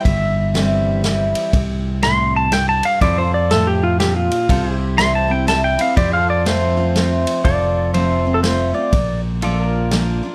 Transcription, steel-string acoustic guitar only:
0.05 1.00 G2 medium
0.54 1.02 E3 medium
0.54 1.02 G3 medium
0.54 1.03 C4 medium
0.54 1.03 E4 medium
1.04 1.51 E3 medium
1.04 1.52 G3 medium
1.04 1.52 C4 medium
1.04 1.52 E4 medium
1.54 2.48 C3 medium
2.03 2.50 A2 medium
2.53 3.00 G2 medium
3.01 3.96 F2 medium
3.51 3.98 A2 medium
4.00 4.48 A#2 medium
4.49 5.44 C3 medium
4.98 5.28 E3 medium
4.98 5.28 G3 medium
4.98 5.28 C4 medium
4.98 5.27 E4 medium
5.28 5.47 C4 soft
5.28 5.46 E4 medium
5.47 5.77 E3 medium
5.47 5.78 G3 medium
5.47 5.78 C4 medium
5.47 5.77 E4 medium
5.78 5.97 C4 soft
5.78 5.96 E4 medium
5.97 6.92 F2 medium
6.46 6.76 F3 medium
6.46 6.76 A3 medium
6.46 6.76 C4 medium
6.46 6.76 F4 medium
6.77 6.95 C4 soft
6.77 6.95 F4 medium
6.96 7.43 F3 medium
6.96 7.43 A3 medium
6.96 7.44 C4 medium
6.96 7.44 F4 medium
7.94 8.24 F3 medium
7.94 8.24 A3 medium
7.94 8.24 C4 medium
7.94 8.24 F4 medium
8.25 8.43 C4 soft
8.25 8.43 F4 medium
8.43 8.73 F3 medium
8.43 8.73 A3 medium
8.43 8.74 C4 medium
8.43 8.73 F4 medium
8.74 8.93 C4 soft
8.74 8.92 F4 medium
8.93 9.88 A#2 medium
9.42 9.90 F3 medium
9.42 9.90 A#3 medium
9.42 9.90 D4 medium
9.42 9.90 F4 medium
9.91 10.21 F3 medium
9.91 10.22 A#3 medium
9.91 10.22 D4 medium
9.91 10.22 F4 medium
10.23 10.35 D4 soft
10.23 10.35 F4 medium

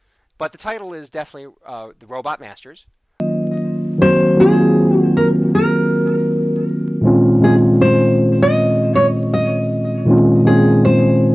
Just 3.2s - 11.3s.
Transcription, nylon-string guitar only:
3.20 3.59 D#5 medium
4.02 4.40 C5 loud
4.40 4.97 G#4 loud
4.97 5.16 F#4 loud
5.17 5.27 A#4 medium
5.55 6.63 A#4 medium
7.44 7.54 G#4 medium
7.81 8.38 C5 loud
8.43 8.95 D#5 loud
8.95 9.06 C#5 loud
9.33 9.90 D#5 medium
10.47 10.82 G#4 medium
10.85 11.35 C5 loud

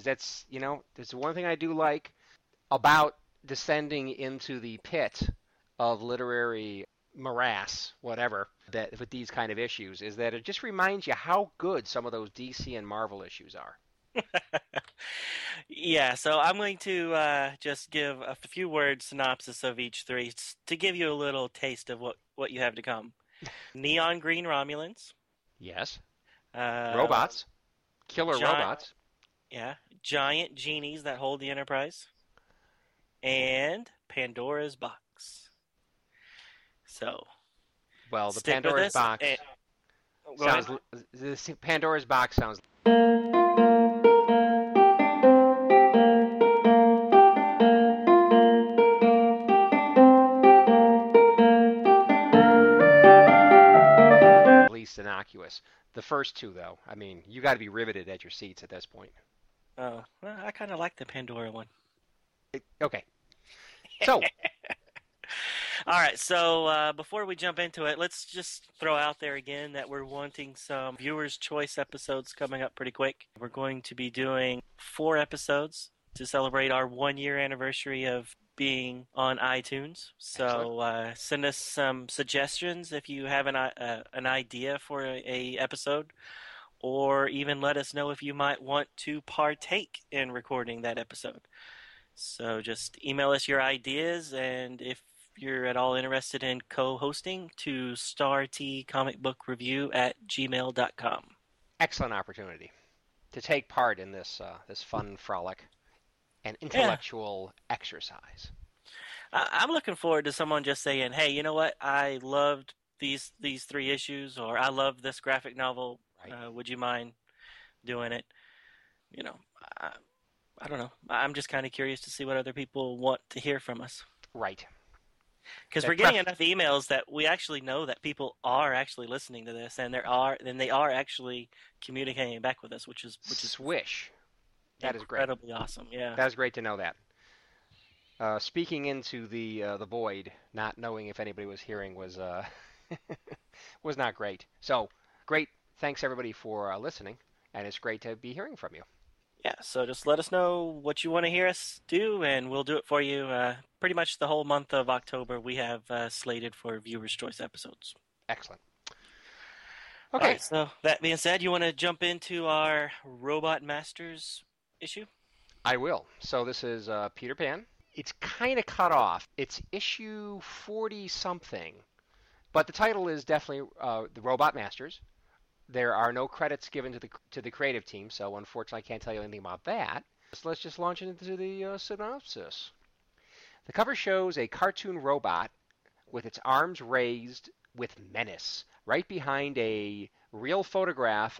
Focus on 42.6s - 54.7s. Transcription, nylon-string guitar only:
42.86 43.13 A#3 medium
43.33 43.47 F4 soft
43.57 43.85 A#3 soft
44.04 44.18 A#4 soft
44.28 44.56 A#3 soft
44.75 44.89 G4 soft
44.99 45.13 D4 soft
45.23 45.50 C4 medium
45.70 45.84 G4 medium
45.93 46.21 A#3 soft
46.41 46.55 A#4 soft
46.64 46.92 A#3 medium
47.12 47.26 G4 soft
47.36 47.50 D4 soft
47.60 47.87 A#3 medium
48.07 48.21 F4 medium
48.31 48.58 A#3 soft
48.78 48.92 A#4 soft
49.01 49.29 A#3 medium
49.48 49.62 G4 medium
49.72 49.86 D4 medium
49.96 50.24 C4 medium
50.43 50.57 G4 medium
50.67 50.94 A#3 medium
51.14 51.28 A#4 medium
51.38 51.65 A#3 medium
51.85 51.99 G4 soft
52.09 52.23 D4 medium
52.33 52.60 A#3 medium
53.04 53.17 G4 medium
53.27 53.41 D4 medium
53.51 53.78 G4 medium
53.98 54.11 A#3 medium
54.21 54.35 G4 medium
54.45 54.59 C4 soft

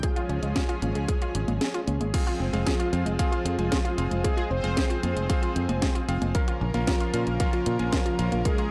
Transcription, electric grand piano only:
2.14 2.50 C4 medium
2.14 2.50 F4 medium
2.14 2.50 G#4 medium
2.14 2.50 F5 loud
2.53 2.90 C4 loud
2.53 2.90 F4 medium
2.53 2.90 G#4 medium
2.53 2.90 F5 loud
2.93 3.16 C4 medium
2.93 3.16 F4 medium
2.93 3.16 G#4 medium
2.93 3.16 F5 loud
3.19 3.55 C4 loud
3.19 3.55 F4 medium
3.19 3.55 G#4 medium
3.19 3.55 F5 loud
3.58 3.95 C4 medium
3.58 3.95 F4 medium
3.58 3.95 G#4 medium
3.58 3.95 G#5 medium
3.98 4.21 C4 loud
3.98 4.21 F4 medium
3.98 4.21 G#4 medium
3.98 4.21 F5 loud
4.24 4.61 C4 medium
4.24 4.61 F4 medium
4.24 4.61 G#4 medium
4.24 4.61 F5 loud
4.64 5.00 C4 loud
4.64 5.00 F4 medium
4.64 5.00 G#4 medium
4.64 5.00 F5 loud
5.03 5.26 C4 medium
5.03 5.26 F4 medium
5.03 5.26 G#4 medium
5.03 5.26 F5 loud
5.29 5.66 C4 loud
5.29 5.66 F4 medium
5.29 5.66 G#4 medium
5.29 5.66 F5 loud
5.69 6.05 C4 medium
5.69 6.05 F4 medium
5.69 6.05 G#4 medium
5.69 6.05 G#5 medium
6.08 6.32 C4 loud
6.08 6.32 F4 medium
6.08 6.32 G#4 medium
6.08 6.32 F5 loud
6.35 6.71 C#4 medium
6.35 6.71 F4 medium
6.35 6.71 A#4 medium
6.35 6.71 F5 loud
6.74 7.11 C#4 loud
6.74 7.11 F4 medium
6.74 7.11 A#4 medium
6.74 7.11 F5 loud
7.14 7.37 C#4 medium
7.14 7.37 F4 medium
7.14 7.37 A#4 medium
7.14 7.37 F5 loud
7.40 7.76 C#4 loud
7.40 7.76 F4 medium
7.40 7.76 A#4 loud
7.40 7.76 F5 loud
7.79 8.16 C#4 medium
7.79 8.16 F4 medium
7.79 8.16 A#4 medium
7.79 8.16 G#5 loud
8.19 8.42 C#4 medium
8.19 8.42 F4 medium
8.19 8.42 A#4 medium
8.19 8.42 F5 loud
8.45 8.70 C#4 medium
8.45 8.70 F4 medium
8.45 8.70 A#4 medium
8.45 8.70 F5 loud

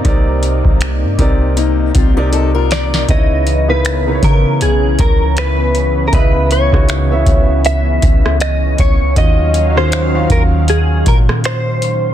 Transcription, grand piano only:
0.00 0.04 C3 medium
0.00 0.05 C4 medium
0.00 0.05 D#4 medium
0.00 0.06 A#4 medium
0.00 0.06 D5 medium
0.04 0.95 C3 medium
0.04 0.95 C4 medium
0.04 0.95 D#4 medium
0.04 0.96 A#4 medium
0.04 0.96 D5 medium
1.18 1.93 C3 medium
1.18 1.93 C4 medium
1.18 1.93 D#4 medium
1.18 1.93 A#4 medium
1.18 1.93 D5 medium
2.16 2.90 C3 medium
2.16 2.90 C4 medium
2.16 2.90 D#4 medium
2.16 2.90 A#4 medium
2.16 2.91 D5 medium
3.09 3.54 C#3 medium
3.09 3.54 B3 medium
3.09 3.54 D#4 medium
3.09 3.54 E4 medium
3.09 3.55 C#5 medium
3.68 3.96 C#3 medium
3.68 3.97 B3 medium
3.68 3.97 D#4 medium
3.68 3.97 E4 medium
3.68 3.97 A#4 medium
4.06 5.24 C#3 medium
4.06 5.24 B3 medium
4.06 5.24 D#4 medium
4.06 5.24 E4 medium
4.06 4.13 A#4 medium
4.15 5.28 C#5 medium
6.12 6.58 C#3 medium
6.12 6.58 B3 medium
6.12 6.58 E4 medium
6.12 6.58 D#5 medium
6.12 6.58 E5 medium
6.72 7.01 C#3 medium
6.72 7.01 B3 medium
6.72 7.01 D#4 medium
6.72 7.01 E4 medium
6.72 7.01 F#4 medium
7.10 8.27 C#3 medium
7.10 8.28 B3 medium
7.10 8.28 C#4 medium
7.10 8.28 E4 medium
7.10 8.28 E5 medium
9.16 9.61 D#3 medium
9.16 9.62 C#4 medium
9.16 9.62 F4 medium
9.16 9.62 F#4 medium
9.16 9.62 D#5 medium
9.76 10.04 D#3 medium
9.76 10.04 C#4 medium
9.76 10.04 F4 medium
9.76 10.05 F#4 medium
9.76 10.05 F5 medium
10.14 11.31 D#3 medium
10.14 11.31 C#4 medium
10.14 11.31 F4 medium
10.14 11.32 F#4 medium
10.14 11.32 F5 medium

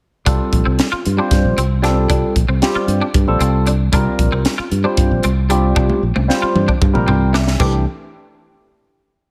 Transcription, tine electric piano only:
0.25 0.86 G3 medium
0.25 0.86 C4 medium
0.25 0.86 F4 medium
0.25 0.86 A4 medium
1.17 1.60 G3 medium
1.17 1.61 C4 medium
1.17 1.61 F4 medium
1.17 1.61 C5 medium
1.82 2.34 G3 medium
1.82 2.34 C4 medium
1.82 2.35 F4 medium
1.82 2.35 A4 medium
2.62 3.05 G3 medium
2.62 3.05 C4 medium
2.62 3.05 F4 medium
2.62 3.05 G4 medium
3.27 3.70 G3 medium
3.27 3.70 C4 medium
3.27 3.70 F4 medium
3.27 3.71 A4 loud
3.92 4.52 G3 medium
3.92 4.52 C4 medium
3.92 4.53 F4 medium
3.92 4.53 A#4 medium
4.84 5.27 G3 medium
4.84 5.27 C4 medium
4.84 5.28 F4 medium
4.84 5.28 C5 medium
5.49 6.01 G3 medium
5.49 6.02 C4 medium
5.49 6.02 F4 medium
5.49 6.02 G4 medium
6.28 6.72 G3 medium
6.28 6.72 C4 medium
6.28 6.72 F4 medium
6.28 6.72 C5 medium
6.93 7.37 G3 medium
6.93 7.37 C4 medium
6.93 7.37 F4 medium
6.93 7.38 A#4 medium
7.07 7.32 G5 medium
7.33 7.58 E5 medium
7.59 7.84 E3 medium
7.59 7.84 A3 medium
7.59 7.84 D4 medium
7.59 7.84 G4 medium

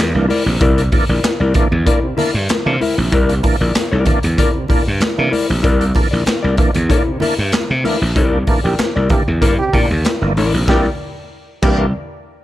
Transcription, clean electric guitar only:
0.14 muted clean electric guitar stroke soft
0.28 0.48 E4 medium
0.28 0.46 A#4 medium
0.28 0.44 D5 medium
0.46 muted clean electric guitar stroke soft
0.61 0.80 E4 medium
0.61 0.80 A#4 medium
0.61 0.81 D5 medium
0.93 muted clean electric guitar stroke soft
1.09 1.23 E4 medium
1.09 1.23 A#4 medium
1.09 1.23 D5 medium
1.24 muted clean electric guitar stroke soft
1.40 1.54 E4 medium
1.40 1.55 A#4 medium
1.40 1.55 D5 medium
1.71 muted clean electric guitar stroke soft
1.86 2.05 E4 medium
1.86 2.02 A#4 medium
1.86 2.01 D5 medium
2.02 muted clean electric guitar stroke soft
2.17 2.33 E4 medium
2.17 2.33 A#4 medium
2.17 2.33 E5 medium
2.34 muted clean electric guitar stroke medium
2.66 muted clean electric guitar stroke soft
2.81 3.00 E4 medium
2.81 2.98 A#4 medium
2.81 2.98 E5 medium
2.98 muted clean electric guitar stroke soft
3.12 3.31 E4 medium
3.12 3.32 A#4 loud
3.12 3.32 D5 loud
3.44 muted clean electric guitar stroke medium
3.61 3.74 E4 medium
3.61 3.74 A#4 medium
3.61 3.74 D5 medium
3.75 muted clean electric guitar stroke soft
3.91 4.05 E4 medium
3.91 4.06 A#4 medium
3.91 4.06 D5 medium
4.06 muted clean electric guitar stroke soft
4.23 muted clean electric guitar stroke medium
4.38 4.57 E4 medium
4.38 4.54 A#4 medium
4.38 4.53 D5 medium
4.54 muted clean electric guitar stroke soft
4.69 4.85 E4 medium
4.69 4.85 A#4 medium
4.69 4.85 D5 medium
4.86 muted clean electric guitar stroke soft
5.00 muted clean electric guitar stroke soft
5.17 muted clean electric guitar stroke medium
5.31 5.51 E4 medium
5.31 5.49 A#4 medium
5.31 5.48 D5 loud
5.49 muted clean electric guitar stroke medium
5.63 5.83 E4 medium
5.63 5.83 A#4 loud
5.63 5.83 D5 loud
5.95 muted clean electric guitar stroke soft
6.11 6.25 E4 medium
6.11 6.25 A#4 medium
6.11 6.25 D5 medium
6.26 muted clean electric guitar stroke soft
6.43 6.56 E4 medium
6.43 6.57 A#4 medium
6.43 6.57 D5 medium
6.57 muted clean electric guitar stroke soft
6.73 muted clean electric guitar stroke medium
6.89 7.10 E4 medium
6.89 7.06 A#4 medium
6.89 7.05 D5 medium
7.06 muted clean electric guitar stroke soft
7.21 7.36 E4 medium
7.21 7.37 A#4 medium
7.21 7.37 E5 medium
7.37 muted clean electric guitar stroke medium
7.69 muted clean electric guitar stroke soft
7.84 8.03 E4 medium
7.84 8.01 A#4 medium
7.84 8.00 E5 medium
8.01 muted clean electric guitar stroke soft
8.16 8.37 E4 loud
8.16 8.37 A#4 medium
8.16 8.37 D5 loud
8.47 muted clean electric guitar stroke soft
8.64 8.78 E4 soft
8.64 8.78 A#4 medium
8.64 8.78 D5 medium
8.79 muted clean electric guitar stroke soft
8.96 9.09 E4 medium
8.96 9.10 A#4 medium
8.96 9.10 D5 medium
9.11 muted clean electric guitar stroke soft
9.27 muted clean electric guitar stroke soft
9.42 9.61 E4 medium
9.42 9.59 A#4 medium
9.42 9.57 D5 medium
9.59 muted clean electric guitar stroke soft
9.74 9.89 E4 medium
9.74 9.89 A#4 medium
9.74 9.89 D5 medium
9.91 muted clean electric guitar stroke soft
10.06 muted clean electric guitar stroke soft
10.23 muted clean electric guitar stroke soft
10.37 10.57 E4 medium
10.37 10.54 A#4 medium
10.37 10.53 D5 medium
10.54 muted clean electric guitar stroke soft
10.69 10.88 E4 medium
10.69 10.88 A#4 medium
10.69 10.89 D5 loud
11.63 11.82 E4 medium
11.63 11.83 A#4 medium
11.63 11.83 D5 medium

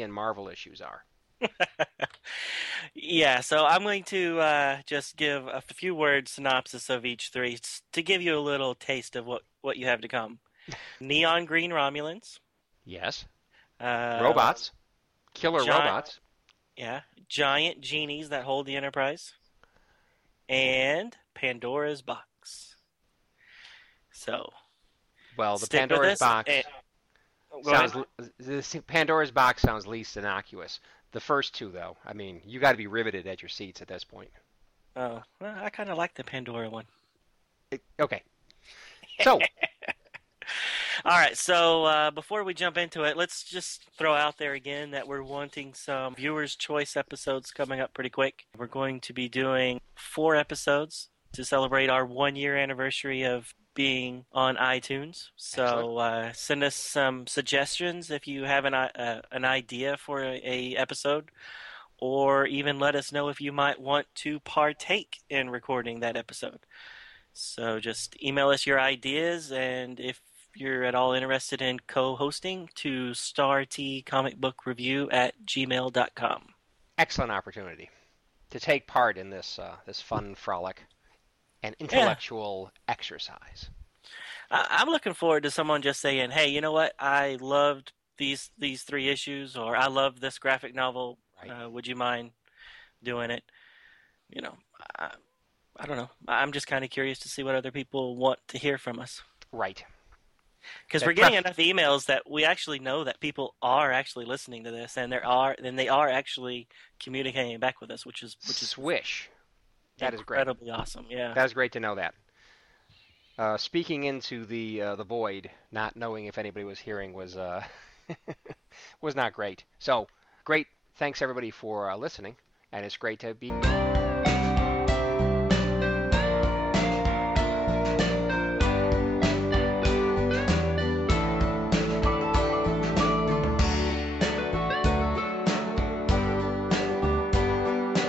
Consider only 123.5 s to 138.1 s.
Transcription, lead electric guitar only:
123.64 124.13 D5 medium
124.13 124.28 C5 medium
124.25 124.84 F#5 medium
124.89 125.47 E5 loud
125.51 125.83 D5 medium
125.82 126.14 C5 medium
126.13 126.74 D5 medium
126.75 127.36 F5 medium
127.36 127.99 E5 loud
128.00 128.29 D5 medium
128.29 128.59 C5 medium
128.60 129.19 B4 medium
129.22 129.30 E5 medium
129.52 129.86 D5 medium
129.83 130.33 B4 medium
130.31 130.77 C#5 medium
130.78 131.11 D5 medium
131.09 132.92 A4 medium
134.22 134.37 D5 medium
134.38 134.54 B4 medium
134.54 134.69 A4 medium
134.70 134.85 D5 medium
134.86 135.01 B4 medium
135.01 135.16 A4 medium
135.18 137.00 A4 medium

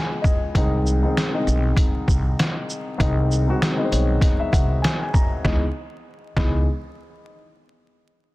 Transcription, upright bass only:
0.55 1.04 C2 loud
1.47 1.71 B1 loud
2.08 2.32 C2 medium
3.00 3.48 C2 loud
3.92 4.16 B1 medium
4.53 4.77 C2 medium
5.45 5.63 C#2 loud
6.37 6.65 C#2 loud

